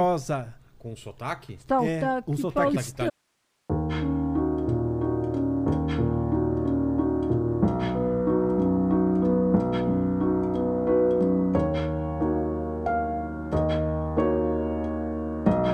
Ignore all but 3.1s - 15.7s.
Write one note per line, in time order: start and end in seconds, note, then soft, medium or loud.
3.70 5.63 D#2 soft
4.02 4.55 C#4 soft
4.35 4.65 D#4 soft
4.35 4.65 F#4 soft
4.68 5.20 A#2 soft
5.01 5.31 D#4 soft
5.01 5.31 F#4 soft
5.34 5.86 C#4 soft
5.66 7.58 D#2 soft
5.98 6.52 A#2 soft
6.32 6.62 D#4 soft
6.32 6.62 F#4 soft
6.65 7.17 C#4 soft
6.98 7.27 D#4 soft
6.98 7.28 F#4 soft
7.30 7.62 A#2 soft
7.63 9.51 B1 soft
7.95 8.46 B3 soft
8.27 8.56 D#4 soft
8.27 8.56 F#4 soft
8.58 9.10 F#2 soft
8.91 9.19 D#4 soft
8.91 9.20 F#4 soft
9.22 9.74 B3 soft
9.54 11.50 B1 soft
9.88 10.40 F#2 soft
10.20 10.50 D#4 soft
10.20 10.50 F#4 soft
10.54 11.07 B3 soft
10.87 11.17 D#4 soft
10.87 11.17 F#4 soft
10.87 11.50 B4 soft
11.21 11.54 F#2 soft
11.55 12.18 D#2 soft
11.55 12.82 C#5 soft
12.20 13.47 A#3 soft
12.20 13.48 D#4 soft
12.20 13.48 F#4 soft
12.86 13.48 F5 medium
13.52 14.16 D#2 soft
13.52 14.14 D#5 soft
14.17 15.42 A#3 soft
14.17 15.42 D#4 soft
14.17 15.42 F#4 soft
14.17 14.78 C#5 medium
15.46 15.73 B1 soft
15.46 15.73 D#5 medium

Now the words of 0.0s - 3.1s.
rosa. Com sotaque? Tá, É, tá, um que sotaque paulistano.